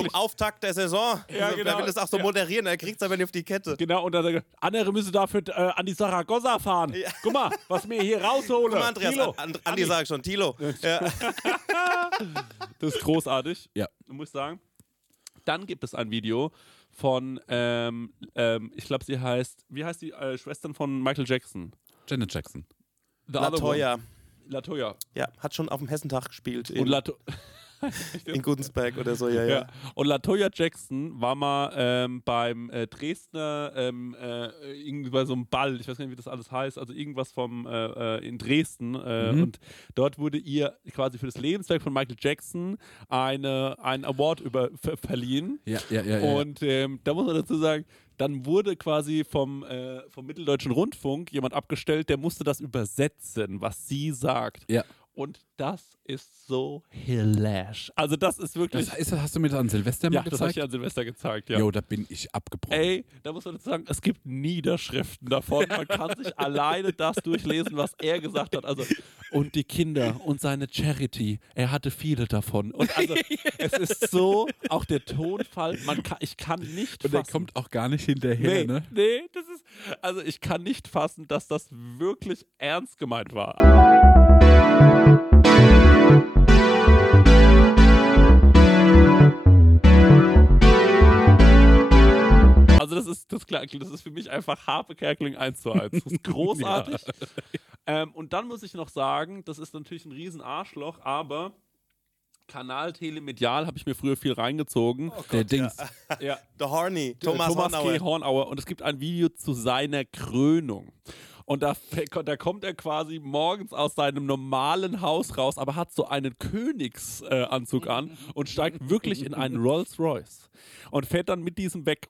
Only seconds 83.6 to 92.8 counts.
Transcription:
83.60 83.82 C#2 medium
83.60 83.94 A3 medium
83.60 83.95 C#4 medium
83.60 83.95 E4 medium
83.60 83.95 G4 medium
83.60 83.95 B4 medium
83.60 83.77 E5 loud
83.78 84.18 F#5 loud
84.03 84.12 C#2 medium
84.15 84.25 C2 loud
84.15 85.71 E5 loud
84.29 84.37 C#2 medium
84.41 84.59 D2 loud
84.41 85.10 A3 medium
84.41 85.10 D4 medium
84.41 85.10 E4 medium
84.41 85.10 F#4 medium
84.41 85.10 B4 medium
84.80 84.89 D3 medium
84.93 84.98 D3 soft
85.06 85.15 D3 medium
85.32 85.41 D2 loud
85.44 86.13 A3 loud
85.44 86.13 D4 loud
85.44 86.14 E4 loud
85.44 86.14 F#4 loud
85.44 86.14 B4 loud
85.58 85.67 B2 medium
85.70 85.80 B1 loud
85.84 85.93 D2 medium
86.10 86.18 D3 loud
86.36 86.44 F#1 loud
86.48 86.58 G1 medium
86.48 87.17 A3 medium
86.48 87.17 F#4 medium
86.48 87.17 G4 medium
86.48 87.17 B4 loud
86.87 86.96 D2 medium
87.00 87.05 G2 soft
87.13 87.22 G2 medium
87.25 87.62 A1 loud
87.25 87.67 A3 medium
87.25 87.67 C#4 medium
87.25 87.68 G4 medium
87.25 87.68 B4 loud
87.77 87.95 A1 medium
87.77 88.28 A3 medium
87.77 88.29 C#4 medium
87.77 88.29 G4 medium
87.77 88.29 B4 loud
88.16 88.25 G1 medium
88.29 88.39 C2 loud
88.42 88.51 C#2 medium
88.54 88.64 D2 medium
88.54 89.24 F#3 medium
88.54 89.24 D4 medium
88.54 89.24 E4 medium
88.54 89.24 B4 loud
88.94 89.03 D2 medium
89.06 89.12 D3 soft
89.20 89.29 D3 medium
89.46 89.60 F#2 medium
89.58 89.77 E2 medium
89.84 90.02 D2 medium
89.84 90.35 F#3 medium
89.84 90.35 D4 medium
89.84 90.36 E4 medium
89.84 90.36 B4 medium
90.10 90.20 D3 medium
90.36 90.45 D2 medium
90.49 90.58 F#1 medium
90.61 90.71 G1 medium
90.61 91.31 A3 medium
90.61 91.31 F#4 medium
90.61 91.31 G4 loud
90.61 91.31 B4 loud
91.01 91.10 D2 medium
91.13 91.19 G2 medium
91.27 91.36 G2 medium
91.39 91.76 A1 loud
91.39 91.81 A3 medium
91.39 91.81 C#4 medium
91.39 91.81 G4 medium
91.39 91.81 B4 loud
91.91 92.09 A1 medium
91.91 92.42 A3 medium
91.91 92.42 C#4 medium
91.91 92.43 G4 medium
91.91 92.43 B4 loud
92.31 92.39 G1 medium
92.43 92.52 C2 loud
92.56 92.65 C#2 medium
92.68 92.78 D2 loud
92.68 92.78 F#3 medium
92.68 92.78 D4 loud
92.68 92.78 E4 medium
92.68 92.78 B4 loud

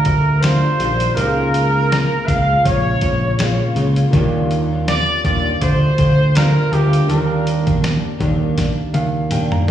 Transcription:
0.00 0.42 G3 medium
0.00 1.12 A#3 medium
0.00 0.43 D4 medium
0.00 1.13 D4 medium
0.00 0.45 F4 medium
0.00 1.14 F4 medium
0.00 1.14 G4 medium
0.00 0.43 A#4 loud
0.05 0.65 D2 medium
0.05 kick medium
0.05 closed hi-hat medium
0.41 0.79 G3 medium
0.41 0.80 D4 medium
0.41 1.16 C5 medium
0.41 snare loud
0.41 closed hi-hat loud
0.46 0.81 F4 medium
0.79 1.09 A#1 medium
0.79 1.16 D#3 medium
0.79 1.17 G3 medium
0.79 1.18 D4 medium
0.79 1.18 F4 medium
0.79 closed hi-hat medium
1.00 closed hi-hat medium
1.14 2.07 C#2 loud
1.14 1.74 C#3 medium
1.14 1.74 G#3 medium
1.14 4.08 A#3 medium
1.14 1.75 A#3 medium
1.14 4.09 D#4 medium
1.14 4.10 F4 medium
1.14 2.28 A#4 loud
1.14 closed hi-hat medium
1.19 1.73 F4 medium
1.19 1.25 G4 medium
1.26 4.14 G#4 medium
1.54 closed hi-hat medium
1.74 2.28 G#3 soft
1.74 2.28 A#3 soft
1.74 2.28 F4 medium
1.92 snare medium
1.92 closed hi-hat medium
2.26 2.58 C#2 medium
2.26 3.37 C#3 medium
2.26 3.38 G#3 medium
2.26 3.40 A#3 medium
2.26 2.64 F5 loud
2.26 kick medium
2.26 closed hi-hat medium
2.31 3.41 F4 medium
2.65 2.95 A#1 medium
2.65 3.72 C#5 loud
2.65 kick loud
2.65 closed hi-hat medium
3.01 3.61 A#1 medium
3.01 kick medium
3.01 closed hi-hat medium
3.38 3.74 C#3 medium
3.38 3.75 G#3 medium
3.38 3.76 A#3 medium
3.38 3.77 F4 medium
3.38 snare loud
3.38 closed hi-hat medium
3.75 4.06 C#2 medium
3.75 4.12 C#3 medium
3.75 4.13 G#3 medium
3.75 4.14 A#3 medium
3.75 4.14 F4 medium
3.75 closed hi-hat medium
3.96 closed hi-hat medium
4.11 5.04 D#2 loud
4.11 4.70 D#3 medium
4.11 4.71 G3 medium
4.11 7.04 A#3 medium
4.11 7.05 D4 medium
4.11 4.70 D4 medium
4.11 7.06 F4 medium
4.11 kick loud
4.11 closed hi-hat medium
4.15 4.68 F4 loud
4.15 7.07 G4 medium
4.51 closed hi-hat medium
4.69 5.25 D4 medium
4.69 5.24 F4 medium
4.73 5.24 G3 medium
4.88 5.23 D5 loud
4.88 snare loud
4.88 closed hi-hat medium
5.25 5.54 D#2 loud
5.25 6.35 G3 medium
5.25 6.37 D4 medium
5.25 6.37 F4 medium
5.25 5.63 D5 loud
5.25 kick medium
5.25 closed hi-hat medium
5.62 5.91 D2 medium
5.62 6.38 C5 loud
5.62 kick loud
5.62 closed hi-hat medium
5.98 6.58 D2 medium
5.98 kick medium
5.98 closed hi-hat medium
6.35 6.72 G3 medium
6.35 6.73 D4 medium
6.35 6.74 F4 medium
6.35 6.74 A#4 loud
6.35 snare loud
6.35 closed hi-hat medium
6.72 7.02 D2 medium
6.72 7.08 G3 medium
6.72 7.10 D4 medium
6.72 7.11 F4 medium
6.72 7.10 G4 medium
6.72 closed hi-hat medium
6.93 closed hi-hat medium
7.07 8.00 D#2 loud
7.07 7.66 D#3 medium
7.07 7.67 G3 medium
7.07 9.63 A#3 medium
7.07 7.66 A#3 medium
7.07 9.64 D4 medium
7.07 9.65 F4 medium
7.07 7.80 A#4 medium
7.07 closed hi-hat medium
7.11 7.65 D4 medium
7.11 9.66 G4 medium
7.47 closed hi-hat medium
7.66 8.19 G3 soft
7.66 8.20 A#3 soft
7.66 8.20 D4 medium
7.66 kick loud
7.66 closed hi-hat medium
7.84 snare loud
7.84 closed hi-hat medium
8.19 8.66 D#2 loud
8.19 9.30 D#3 medium
8.19 9.31 G3 medium
8.19 9.32 A#3 medium
8.19 9.33 D4 medium
8.19 kick medium
8.19 closed hi-hat medium
8.58 kick loud
8.58 snare medium
8.58 closed hi-hat loud
8.94 9.54 D#2 loud
8.94 9.28 F5 medium
8.94 closed hi-hat medium
8.94 high tom medium
9.30 9.68 D#3 medium
9.30 9.67 G3 medium
9.30 9.68 A#3 medium
9.30 9.51 G5 medium
9.30 closed hi-hat medium
9.30 mid tom medium
9.34 9.70 D4 medium
9.51 9.71 A#5 medium
9.51 mid tom medium
9.67 9.71 A#3 medium

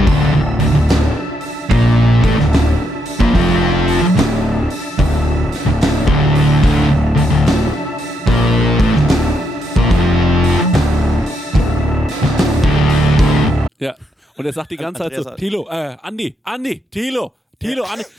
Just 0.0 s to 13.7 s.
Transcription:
0.06 0.31 D1 medium
0.06 0.32 D2 medium
0.06 0.32 D3 loud
0.06 13.68 D4 medium
0.06 13.68 E5 medium
0.06 13.68 A5 medium
0.06 kick loud
0.06 open hi-hat medium
0.33 0.58 D1 medium
0.33 0.59 D2 medium
0.60 0.73 D1 medium
0.60 0.74 D2 medium
0.60 open hi-hat medium
0.74 1.12 D1 medium
0.74 1.05 D2 medium
0.89 snare loud
0.89 open hi-hat medium
1.41 open hi-hat medium
1.71 2.20 A#1 medium
1.71 2.22 A#2 loud
1.71 2.22 A#3 loud
1.71 kick loud
1.71 open hi-hat medium
2.24 2.37 A1 medium
2.24 2.37 A2 medium
2.24 2.38 A3 loud
2.24 kick loud
2.24 open hi-hat medium
2.38 2.77 D1 medium
2.38 2.69 D2 medium
2.38 snare soft
2.53 snare loud
2.53 open hi-hat medium
3.06 open hi-hat medium
3.20 3.34 A#1 medium
3.20 3.34 A#2 medium
3.20 3.34 A#3 loud
3.20 kick loud
3.35 3.98 F1 medium
3.35 4.01 F2 medium
3.35 4.02 F3 loud
3.35 kick loud
3.35 open hi-hat medium
3.88 open hi-hat medium
4.02 muted distorted electric guitar stroke medium
4.02 muted picked electric bass stroke soft
4.16 4.67 D1 medium
4.16 4.59 D2 medium
4.16 snare loud
4.16 open hi-hat medium
4.70 open hi-hat medium
4.99 5.48 D1 medium
4.99 5.41 D2 medium
4.99 kick medium
4.99 open hi-hat medium
5.52 snare soft
5.52 open hi-hat medium
5.66 6.05 D1 medium
5.66 5.97 D2 medium
5.81 snare loud
5.81 open hi-hat medium
6.07 6.60 D1 loud
6.07 6.62 D2 medium
6.07 6.62 D3 loud
6.07 kick loud
6.35 open hi-hat medium
6.63 6.88 D1 medium
6.63 6.88 D2 loud
6.63 6.88 D3 loud
6.63 kick loud
6.63 open hi-hat medium
6.89 7.14 D1 medium
6.89 7.14 D2 medium
7.15 7.29 D1 medium
7.15 7.30 D2 medium
7.15 open hi-hat medium
7.31 7.69 D1 medium
7.31 7.61 D2 medium
7.46 snare loud
7.46 open hi-hat medium
7.98 open hi-hat medium
8.27 8.76 A#1 medium
8.27 8.79 A#2 medium
8.27 8.79 A#3 loud
8.27 kick loud
8.27 open hi-hat medium
8.80 8.93 A1 medium
8.80 8.94 A2 loud
8.80 8.94 A3 loud
8.80 kick loud
8.80 open hi-hat medium
8.94 9.32 D1 medium
8.94 9.26 D2 medium
8.94 snare soft
9.09 snare loud
9.09 open hi-hat medium
9.61 open hi-hat medium
9.76 9.90 A#1 loud
9.76 9.91 A#2 medium
9.76 9.91 A#3 medium
9.76 kick loud
9.91 10.55 F1 medium
9.91 10.58 F2 medium
9.91 10.58 F3 loud
9.91 kick loud
9.91 open hi-hat medium
10.44 open hi-hat medium
10.58 muted picked electric bass stroke soft
10.58 muted distorted electric guitar stroke medium
10.73 11.22 D1 medium
10.73 11.16 D2 medium
10.73 snare loud
10.73 open hi-hat medium
11.26 open hi-hat medium
11.55 12.04 D1 medium
11.55 11.98 D2 medium
11.55 kick medium
11.55 open hi-hat medium
12.09 snare soft
12.09 open hi-hat medium
12.23 12.61 D1 medium
12.23 12.53 D2 medium
12.23 snare soft
12.38 snare loud
12.38 open hi-hat medium
12.63 13.16 D1 loud
12.63 13.17 D2 medium
12.63 13.18 D3 loud
12.63 kick loud
12.90 open hi-hat medium
13.18 13.44 D1 medium
13.18 13.44 D2 loud
13.18 13.44 D3 loud
13.18 kick loud
13.18 open hi-hat medium
13.45 13.68 D1 medium
13.45 13.68 D2 medium

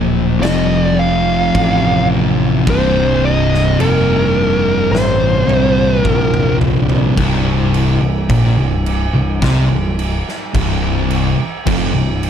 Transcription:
0.00 0.38 D1 medium
0.00 0.38 A#2 medium
0.00 0.39 F3 loud
0.00 0.40 A#3 loud
0.40 1.50 F1 medium
0.40 2.63 F2 loud
0.40 2.64 C3 loud
0.40 2.64 F3 loud
0.40 0.84 D#5 loud
0.40 crash medium
0.45 snare loud
0.84 1.00 D5 loud
0.99 2.07 F5 loud
1.55 2.63 A1 medium
1.55 kick medium
1.55 crash medium
2.66 3.75 C1 loud
2.66 5.44 C2 loud
2.66 5.45 G2 medium
2.66 5.45 C3 medium
2.66 3.25 C5 loud
2.66 kick loud
2.66 crash medium
3.25 3.77 D#5 loud
3.54 snare soft
3.78 4.87 F1 medium
3.78 4.96 A#4 medium
3.78 crash medium
4.91 5.44 A1 medium
4.91 6.01 C5 medium
4.91 snare medium
5.47 6.00 C2 medium
5.47 6.01 C2 medium
5.47 6.01 G2 medium
5.47 6.00 C3 medium
5.47 high tom medium
6.01 7.13 A#1 medium
6.01 7.13 C2 medium
6.01 7.13 G2 medium
6.01 6.56 A#4 medium
6.05 7.14 C3 medium
6.05 kick medium
6.05 mid tom medium
6.34 mid tom medium
6.61 floor tom loud
6.89 floor tom loud
7.17 7.97 C1 loud
7.17 7.99 C2 loud
7.17 kick loud
7.17 crash medium
7.74 crash medium
8.01 8.27 C1 medium
8.01 8.29 C2 medium
8.29 8.55 A#1 medium
8.29 8.56 A#2 loud
8.29 kick loud
8.29 crash medium
8.57 9.09 C1 medium
8.57 9.02 C2 medium
8.86 crash medium
9.13 9.39 C1 medium
9.13 9.42 C2 medium
9.42 9.68 C2 loud
9.42 9.68 C3 loud
9.42 kick loud
9.42 snare loud
9.42 crash medium
9.69 10.22 C1 medium
9.69 10.14 C2 medium
9.99 crash medium
10.28 snare soft
10.54 11.34 C1 medium
10.54 11.37 C2 medium
10.54 kick loud
10.54 crash medium
11.10 crash medium
11.38 muted picked electric bass stroke soft
11.38 muted distorted electric guitar stroke medium
11.66 11.93 F1 loud
11.66 11.93 F2 loud
11.66 kick loud
11.66 crash medium
11.93 12.29 C1 medium
11.93 12.29 C2 medium
12.23 crash medium

